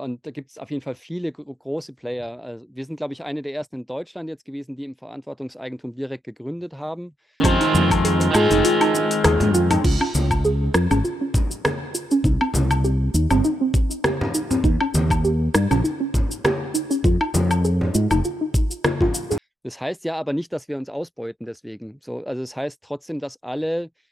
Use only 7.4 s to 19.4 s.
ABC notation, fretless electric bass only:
X:1
M:4/4
L:1/16
Q:"Swing 16ths" 1/4=100
K:Dblyd
V:1 name="Fretless electric bass" clef=bass
F,, z F,,3 z A,, F,,, z4 E,, A,, F,, z | D,, z D,,3 z F,, A,,, z8 | C,, z C,,3 z E,, G,,, z8 | E,, z E,,3 z G,, B,,, z8 |
F,, z F,,3 z A,, F,,, z8 |]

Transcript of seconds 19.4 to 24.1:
Das heißt ja aber nicht, dass wir uns ausbeuten deswegen. So, also das heißt trotzdem, dass alle,